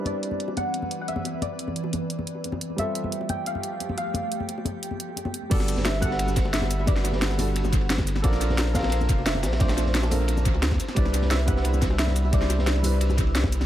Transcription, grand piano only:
\new Staff \with { instrumentName = "Grand piano" } { \time 4/4 \key g \major \tempo 4 = 176 <g c' d' e' b'>1~ | <g c' d' e' b'>2.~ <g c' d' e' b'>8 r8 | <g c' f' g' a'>1~ | <g c' f' g' a'>1 |
<g b d' fis' a'>4. <g b d' fis' a'>2~ <g b d' fis' a'>8 | <g b d' fis' b'>4. <g b d' fis' a'>2~ <g b d' fis' a'>8 | <c' d' f' a' bes'>4. <c' d' f' a' bes'>2~ <c' d' f' a' bes'>8 | <a c' d' f' c''>4. <c' d' f' a' bes'>2 r8 |
<g c' d' e' b'>4. <g c' d' e' b'>2~ <g c' d' e' b'>8 | <g c' d' e' c''>4. <g c' d' e' b'>2~ <g c' d' e' b'>8 | }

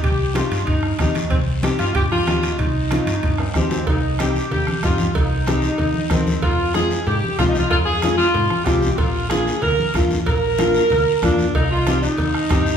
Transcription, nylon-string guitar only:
\new Staff \with { instrumentName = "Nylon-string guitar" } { \time 4/4 \key c \minor \tempo 4 = 188 r4 <c' ees' g'>8 r4. <c' ees' g'>8 r8 | r4 <c' ees' g'>8 r4. <c' ees' g'>8 r8 | r4 <c' ees' f'>8 r4. <c' ees' g'>8 r8 | r4 <c' ees' g'>8 r4. <c' ees' g'>8 r8 |
r4 <c' ees' g'>8 r4. <c' ees' bes'>8 r8 | r4 <aes c' f'>8 r4. <aes c' f'>8 r8 | r4 <aes c' f'>8 r4. <aes c' f'>8 r8 | r4 <bes d' f'>8 r4. <bes d' f'>8 r8 |
r4 <bes d' f'>8 r4. <bes d' f'>8 r8 | r4 <c' ees' g'>8 r4. <c' ees' g'>8 r8 | }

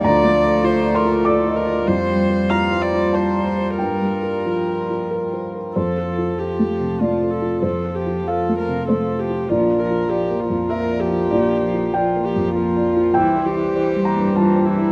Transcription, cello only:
\new Staff \with { instrumentName = "Cello" } { \clef bass \time 3/4 \key g \dorian \tempo 4 = 97 a2. | g2.~ | g4 f4. r8 | \key f \major f8 f8 f8 f8 f8 f8 |
f8 f8 f8 f8 f8 f8 | f8 f8 f8 f8 f8 f8 | f8 f8 f8 f8 f8 f8 | e8 e8 e8 e8 e8 e8 | }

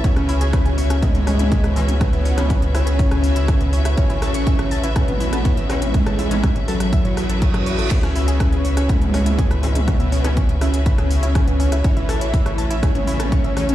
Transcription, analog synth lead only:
\new Staff \with { instrumentName = "Analog synth lead" } { \time 4/4 \key cis \minor \tempo 4 = 122 cis'2 gis2 | b4. cis'2~ cis'8 | cis'2 b2 | gis4. fis2~ fis8 |
cis'2 gis2 | b4. cis'2~ cis'8 | e'2 cis'2 | }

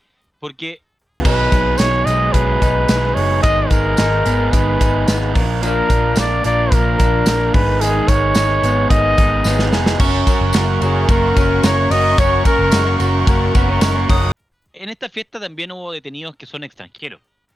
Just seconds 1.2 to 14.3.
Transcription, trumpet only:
\new Staff \with { instrumentName = "Trumpet" } { \time 4/4 \key ges \major \tempo 4 = 110 b'4 des''8 dis''8 b'4. des''8 | ees''8 bes'4. ces''4. r8 | bes'4 d''8 d''8 bes'4. ces''8 | aes'8 des''4. ees''4. r8 |
r4. aes'8 bes'4 des''8 ees''8 | des''8 bes'4 r2 r8 | }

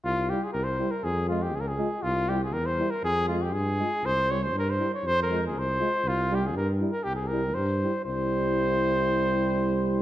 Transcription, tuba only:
\new Staff \with { instrumentName = "Tuba" } { \clef bass \time 2/4 \tempo 4 = 120 c,4 c,4 | f,4 des,4 | c,4 e,4 | f,4 g,4 |
c,4 g,4 | f,4 c,4 | c,4 g,4 | c,4 g,4 |
c,2~ | c,2 | }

